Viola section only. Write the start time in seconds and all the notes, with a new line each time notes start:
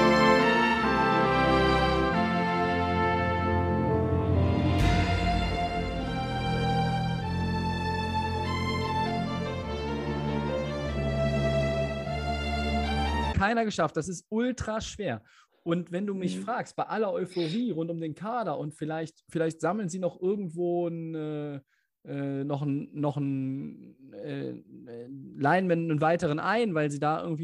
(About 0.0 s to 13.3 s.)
Already playing: A3 F4
0.82 C4 E4
2.13 A3 C4
4.78 C4 A4
6.04 A#4
7.26 A3 A4
9.67 F4
10.87 G4
12.07 A3 A4